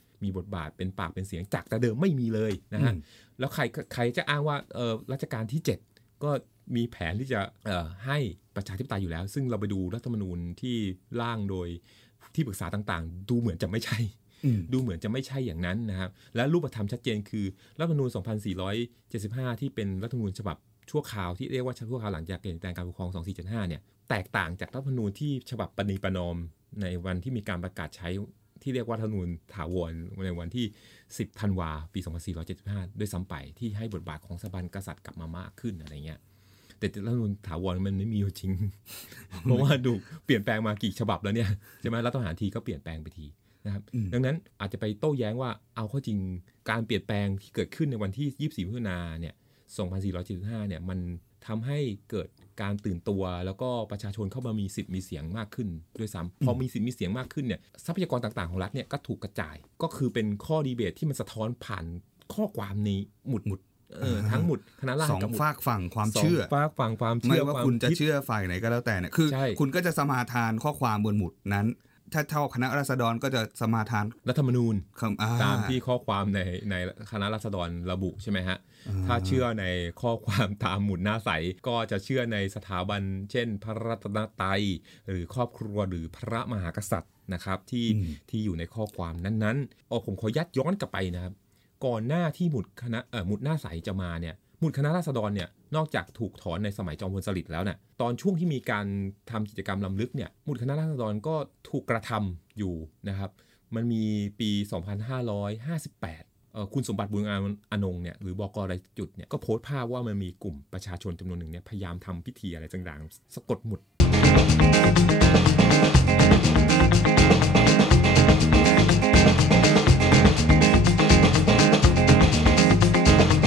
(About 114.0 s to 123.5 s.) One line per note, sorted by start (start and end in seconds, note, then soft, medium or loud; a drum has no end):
114.00 114.42 F1 medium
114.00 114.20 F3 medium
114.12 114.23 G#3 soft
114.12 snare soft
114.12 closed hi-hat soft
114.12 shekere soft
114.23 114.34 D3 medium
114.23 114.39 D#3 medium
114.23 114.39 G#3 medium
114.23 114.39 C4 medium
114.23 closed hi-hat soft
114.23 high conga loud
114.23 low conga medium
114.23 shekere medium
114.35 114.57 D#3 medium
114.35 kick medium
114.35 snare medium
114.35 closed hi-hat soft
114.35 shekere soft
114.48 114.70 D#2 medium
114.48 closed hi-hat medium
114.48 shekere medium
114.60 114.81 D#3 medium
114.60 114.72 G#3 soft
114.60 114.73 C4 medium
114.60 kick medium
114.60 closed hi-hat soft
114.60 shekere soft
114.72 114.88 D#3 medium
114.72 114.88 G#3 medium
114.72 114.89 C4 medium
114.72 open hi-hat medium
114.72 high conga medium
114.72 shekere medium
114.84 115.07 G#1 medium
114.84 114.95 F3 medium
114.84 closed hi-hat soft
114.84 shekere soft
114.96 115.08 F3 medium
114.96 closed hi-hat medium
114.96 high conga medium
114.96 shekere medium
115.09 115.20 D#3 medium
115.09 115.22 G#3 soft
115.09 closed hi-hat soft
115.09 shekere soft
115.21 115.54 F1 loud
115.21 115.36 D#3 medium
115.21 115.43 F3 medium
115.21 115.37 C4 medium
115.21 kick medium
115.21 snare soft
115.21 closed hi-hat medium
115.21 shekere medium
115.34 snare medium
115.34 high conga medium
115.34 shekere soft
115.46 115.67 D#3 medium
115.46 closed hi-hat medium
115.46 shekere medium
115.58 115.69 A#1 medium
115.58 115.71 G#3 soft
115.58 115.71 C4 medium
115.58 snare medium
115.58 closed hi-hat soft
115.58 high conga medium
115.58 shekere soft
115.70 115.92 D3 medium
115.70 115.86 D#3 medium
115.70 115.86 G#3 medium
115.70 115.87 C4 medium
115.70 open hi-hat medium
115.70 shekere medium
115.82 muted fingered electric bass stroke soft
115.82 snare medium
115.82 closed hi-hat soft
115.82 shekere soft
115.94 116.38 F1 medium
115.94 muted clean electric guitar stroke medium
115.94 kick medium
115.94 closed hi-hat medium
115.94 low conga medium
115.94 shekere medium
116.07 116.19 G#3 soft
116.07 116.19 C4 medium
116.07 closed hi-hat soft
116.07 shekere soft
116.19 116.30 D3 medium
116.19 116.34 D#3 medium
116.19 116.35 G#3 medium
116.19 116.35 C4 medium
116.19 closed hi-hat medium
116.19 high conga loud
116.19 low conga medium
116.19 shekere medium
116.31 116.53 F3 medium
116.31 kick medium
116.31 snare medium
116.31 closed hi-hat soft
116.31 low conga medium
116.31 shekere soft
116.43 116.66 D#2 medium
116.43 snare soft
116.43 closed hi-hat medium
116.43 shekere medium
116.56 116.77 D#3 medium
116.56 116.69 G#3 soft
116.56 kick medium
116.56 closed hi-hat soft
116.56 shekere soft
116.68 116.84 D#3 medium
116.68 116.84 C4 medium
116.68 open hi-hat medium
116.68 high conga medium
116.68 shekere medium
116.80 117.03 G#1 medium
116.80 116.91 F3 medium
116.80 kick medium
116.80 closed hi-hat soft
116.80 shekere soft
116.92 117.03 F3 medium
116.92 closed hi-hat medium
116.92 high conga medium
116.92 shekere medium
117.05 117.16 D#3 medium
117.05 117.16 G#3 soft
117.05 117.17 C4 medium
117.05 shekere soft
117.17 117.51 F1 medium
117.17 117.32 D#3 medium
117.17 117.39 F3 medium
117.17 117.33 G#3 medium
117.17 117.33 C4 medium
117.17 kick medium
117.17 snare soft
117.17 closed hi-hat medium
117.17 shekere medium
117.30 snare medium
117.30 closed hi-hat soft
117.30 high conga medium
117.30 shekere soft
117.42 117.63 D#3 medium
117.42 closed hi-hat medium
117.42 shekere medium
117.55 117.66 A#1 medium
117.55 117.66 G#3 soft
117.55 117.67 C4 medium
117.55 snare medium
117.55 closed hi-hat soft
117.55 high conga medium
117.55 shekere soft
117.66 117.88 D3 medium
117.66 117.82 D#3 medium
117.66 117.82 G#3 medium
117.66 117.82 C4 medium
117.66 closed hi-hat soft
117.66 shekere medium
117.79 muted fingered electric bass stroke soft
117.79 snare medium
117.79 closed hi-hat soft
117.79 shekere soft
117.91 118.34 F1 medium
117.91 118.12 F3 medium
117.91 kick medium
117.91 closed hi-hat medium
117.91 low conga medium
117.91 shekere medium
118.03 118.16 G#3 soft
118.03 118.16 C4 medium
118.03 snare soft
118.03 closed hi-hat soft
118.03 shekere soft
118.15 118.31 D#3 medium
118.15 118.31 G#3 medium
118.15 118.32 C4 medium
118.15 closed hi-hat soft
118.15 high conga medium
118.15 low conga medium
118.15 shekere medium
118.28 118.49 D#3 medium
118.28 kick medium
118.28 snare medium
118.28 closed hi-hat soft
118.28 shekere soft
118.40 118.62 D#2 medium
118.40 closed hi-hat medium
118.40 shekere medium
118.52 118.74 D#3 medium
118.52 118.64 G#3 soft
118.52 118.65 C4 medium
118.52 kick medium
118.52 snare soft
118.52 closed hi-hat soft
118.52 shekere soft
118.64 118.80 D#3 medium
118.64 118.80 G#3 medium
118.64 118.80 C4 medium
118.64 open hi-hat medium
118.64 high conga medium
118.64 shekere medium
118.77 118.99 G#1 medium
118.77 118.88 F3 medium
118.77 snare soft
118.77 closed hi-hat soft
118.77 shekere soft
118.88 119.00 F3 medium
118.88 closed hi-hat medium
118.88 shekere medium
119.01 119.13 G#3 soft
119.01 119.14 C4 medium
119.01 closed hi-hat soft
119.01 shekere soft
119.13 119.46 F1 medium
119.13 119.29 D#3 medium
119.13 119.35 F3 medium
119.13 119.29 G#3 medium
119.13 119.29 C4 medium
119.13 kick medium
119.13 snare soft
119.13 closed hi-hat soft
119.13 shekere medium
119.26 snare medium
119.26 high conga medium
119.26 shekere soft
119.38 119.60 D#3 medium
119.38 closed hi-hat medium
119.38 shekere medium
119.50 119.63 A#1 medium
119.50 119.62 G#3 soft
119.50 119.62 C4 medium
119.50 snare medium
119.50 closed hi-hat soft
119.50 high conga medium
119.50 shekere soft
119.63 119.84 D3 medium
119.63 119.78 D#3 medium
119.63 119.78 G#3 medium
119.63 muted clean electric guitar stroke medium
119.63 snare soft
119.63 open hi-hat medium
119.63 shekere medium
119.75 muted fingered electric bass stroke soft
119.75 snare medium
119.75 closed hi-hat soft
119.75 shekere soft
119.87 120.31 F1 medium
119.87 120.08 F3 medium
119.87 kick medium
119.87 closed hi-hat medium
119.87 low conga medium
119.87 shekere medium
120.00 120.11 G#3 soft
120.00 120.11 C4 medium
120.00 snare soft
120.00 closed hi-hat soft
120.00 shekere soft
120.11 120.23 D3 medium
120.11 120.27 D#3 medium
120.11 120.27 G#3 medium
120.11 120.27 C4 medium
120.11 snare soft
120.11 closed hi-hat soft
120.11 high conga medium
120.11 low conga medium
120.11 shekere medium
120.24 120.46 D#3 medium
120.24 kick medium
120.24 snare medium
120.24 closed hi-hat soft
120.24 shekere soft
120.36 120.59 D#2 medium
120.36 closed hi-hat medium
120.36 shekere medium
120.49 120.71 D#3 medium
120.49 120.60 G#3 soft
120.49 120.61 C4 medium
120.49 kick medium
120.49 closed hi-hat soft
120.49 shekere soft
120.61 120.76 D#3 medium
120.61 120.76 G#3 medium
120.61 120.76 C4 medium
120.61 open hi-hat medium
120.61 high conga medium
120.61 shekere medium
120.74 120.95 G#1 medium
120.74 120.84 F3 medium
120.74 kick medium
120.74 closed hi-hat soft
120.74 shekere soft
120.85 120.97 F3 medium
120.85 closed hi-hat medium
120.85 high conga medium
120.85 shekere medium
120.98 121.09 D#3 medium
120.98 121.09 G#3 soft
120.98 121.10 C4 medium
120.98 snare soft
120.98 shekere soft
121.10 121.43 F1 medium
121.10 121.25 D#3 medium
121.10 121.31 F3 medium
121.10 121.25 G#3 medium
121.10 121.26 C4 medium
121.10 kick medium
121.10 closed hi-hat soft
121.10 shekere medium
121.22 snare medium
121.22 closed hi-hat soft
121.22 high conga medium
121.22 shekere soft
121.34 121.56 D#3 medium
121.34 closed hi-hat medium
121.34 shekere medium
121.47 121.58 A#1 medium
121.47 121.58 G#3 soft
121.47 121.59 C4 medium
121.47 snare medium
121.47 closed hi-hat soft
121.47 high conga medium
121.47 shekere soft
121.59 121.80 D3 medium
121.59 121.74 D#3 medium
121.59 121.74 G#3 medium
121.59 121.74 C4 medium
121.59 closed hi-hat soft
121.59 shekere medium
121.72 muted fingered electric bass stroke soft
121.72 snare medium
121.72 closed hi-hat soft
121.72 shekere soft
121.83 122.27 F1 medium
121.83 122.05 F3 medium
121.83 kick medium
121.83 closed hi-hat medium
121.83 low conga medium
121.83 shekere medium
121.96 122.07 G#3 soft
121.96 122.08 C4 medium
121.96 closed hi-hat soft
121.96 shekere soft
122.08 122.19 D3 medium
122.08 122.23 D#3 medium
122.08 122.23 G#3 medium
122.08 122.24 C4 medium
122.08 closed hi-hat soft
122.08 high conga medium
122.08 low conga medium
122.08 shekere medium
122.21 122.42 D#3 medium
122.21 kick medium
122.21 snare medium
122.21 closed hi-hat soft
122.21 low conga medium
122.21 shekere soft
122.32 122.54 D#2 medium
122.32 snare soft
122.32 closed hi-hat medium
122.32 shekere medium
122.45 122.67 D#3 medium
122.45 122.56 G#3 soft
122.45 122.57 C4 medium
122.45 kick medium
122.45 snare soft
122.45 closed hi-hat soft
122.45 shekere soft
122.57 122.72 D#3 medium
122.57 122.72 G#3 medium
122.57 122.73 C4 medium
122.57 open hi-hat medium
122.57 high conga medium
122.57 shekere medium
122.70 122.91 G#1 medium
122.70 122.81 F3 medium
122.70 closed hi-hat soft
122.70 shekere soft
122.81 122.93 F3 medium
122.81 closed hi-hat medium
122.81 shekere medium
122.94 123.05 F3 medium
122.94 123.06 G#3 soft
122.94 123.06 C4 medium
122.94 closed hi-hat soft
122.94 shekere soft
123.06 123.39 F1 medium
123.06 123.21 D#3 medium
123.06 123.21 G#3 medium
123.06 123.22 C4 medium
123.06 kick medium
123.06 snare soft
123.06 closed hi-hat medium
123.06 shekere medium
123.18 snare medium
123.18 high conga medium
123.18 shekere soft
123.30 123.46 D#3 medium
123.30 closed hi-hat medium
123.30 shekere medium
123.43 123.46 A#1 medium
123.43 closed hi-hat soft
123.43 high conga medium
123.43 shekere soft